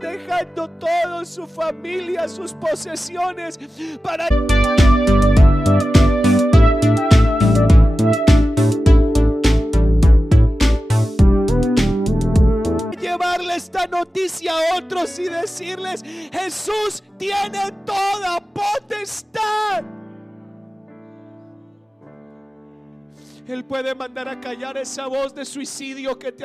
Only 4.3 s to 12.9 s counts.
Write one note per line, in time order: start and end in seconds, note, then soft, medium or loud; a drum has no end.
4.30 5.91 B3 medium
4.30 5.91 D4 medium
4.30 5.91 G4 medium
4.30 5.91 B4 medium
4.49 4.62 G1 loud
4.49 4.67 D4 medium
4.49 5.38 D5 loud
4.49 closed hi-hat medium
4.64 4.73 G5 medium
4.64 closed hi-hat medium
4.78 4.92 G1 loud
4.78 4.96 B3 medium
4.78 4.87 E5 medium
4.78 kick loud
4.78 snare loud
4.78 closed hi-hat medium
5.07 5.21 G1 medium
5.07 5.25 G3 medium
5.07 closed hi-hat medium
5.22 5.35 G1 loud
5.22 5.31 D5 medium
5.22 closed hi-hat medium
5.37 5.50 G1 loud
5.37 5.54 D3 medium
5.37 5.82 E5 loud
5.37 kick loud
5.37 closed hi-hat medium
5.66 5.79 G2 loud
5.66 5.84 D5 loud
5.66 closed hi-hat medium
5.80 5.94 D5 loud
5.80 closed hi-hat medium
5.95 6.08 G1 loud
5.95 6.53 B3 medium
5.95 6.12 D4 medium
5.95 6.52 D4 soft
5.95 6.52 G4 soft
5.95 6.53 B4 medium
5.95 6.55 D5 loud
5.95 6.04 E5 medium
5.95 kick loud
5.95 snare loud
5.95 closed hi-hat medium
6.24 6.37 G2 loud
6.24 6.41 B3 medium
6.24 6.33 D5 medium
6.24 open hi-hat medium
6.39 closed hi-hat medium
6.53 6.66 A1 loud
6.53 8.53 D4 medium
6.53 6.70 E4 loud
6.53 8.53 E4 medium
6.53 8.53 G4 medium
6.53 8.53 A4 medium
6.53 6.71 E5 loud
6.53 8.28 E5 loud
6.53 kick loud
6.53 closed hi-hat medium
6.82 6.95 A1 loud
6.82 7.00 D4 medium
6.82 closed hi-hat medium
6.97 7.06 G5 medium
6.97 closed hi-hat medium
7.11 7.25 A1 loud
7.11 7.29 A3 medium
7.11 7.20 E5 medium
7.11 kick loud
7.11 snare loud
7.11 closed hi-hat medium
7.40 7.54 A1 loud
7.40 7.58 G3 medium
7.40 open hi-hat medium
7.55 7.68 A1 loud
7.55 7.64 D5 medium
7.55 closed hi-hat medium
7.70 7.83 A1 loud
7.70 7.87 E3 medium
7.70 kick loud
7.70 closed hi-hat medium
7.99 8.12 A2 loud
7.99 8.40 E5 medium
7.99 closed hi-hat medium
8.13 closed hi-hat medium
8.28 8.41 A1 loud
8.28 8.45 D4 medium
8.28 kick loud
8.28 snare loud
8.28 closed hi-hat medium
8.57 8.70 A2 loud
8.57 8.74 A3 medium
8.57 8.85 D4 medium
8.57 8.86 E4 medium
8.57 8.85 G4 medium
8.57 8.85 A4 medium
8.57 open hi-hat medium
8.72 closed hi-hat medium
8.86 8.99 A1 loud
8.86 11.15 D4 medium
8.86 9.04 E4 loud
8.86 11.15 G4 medium
8.86 11.15 A4 medium
8.86 kick loud
8.86 closed hi-hat medium
9.15 9.29 A1 loud
9.15 9.33 D4 medium
9.15 closed hi-hat medium
9.44 9.58 A1 loud
9.44 9.62 A3 medium
9.44 snare loud
9.44 closed hi-hat medium
9.73 9.87 A1 medium
9.73 9.91 G3 medium
9.73 closed hi-hat medium
9.88 10.01 A1 medium
10.03 10.16 A1 loud
10.03 10.20 E3 medium
10.03 kick medium
10.03 closed hi-hat medium
10.32 10.45 A2 loud
10.32 10.49 E4 medium
10.32 kick medium
10.32 closed hi-hat medium
10.61 10.74 A1 loud
10.61 10.78 D4 medium
10.61 snare loud
10.61 closed hi-hat medium
10.90 11.03 A2 medium
10.90 11.07 A3 medium
10.90 open hi-hat medium
11.19 11.32 E1 loud
11.19 11.50 G3 medium
11.19 12.92 D4 medium
11.19 12.92 E4 medium
11.19 12.92 G4 medium
11.19 kick loud
11.19 closed hi-hat medium
11.48 11.61 E1 medium
11.48 11.79 B3 medium
11.48 closed hi-hat medium
11.63 closed hi-hat soft
11.77 11.91 E1 medium
11.77 12.08 G3 medium
11.77 snare loud
11.77 closed hi-hat medium
12.06 12.20 E1 medium
12.06 12.92 A3 loud
12.06 closed hi-hat medium
12.21 12.34 E1 loud
12.21 closed hi-hat soft
12.36 12.49 E1 loud
12.36 kick medium
12.36 closed hi-hat medium
12.65 12.78 E2 loud
12.65 closed hi-hat medium
12.79 closed hi-hat soft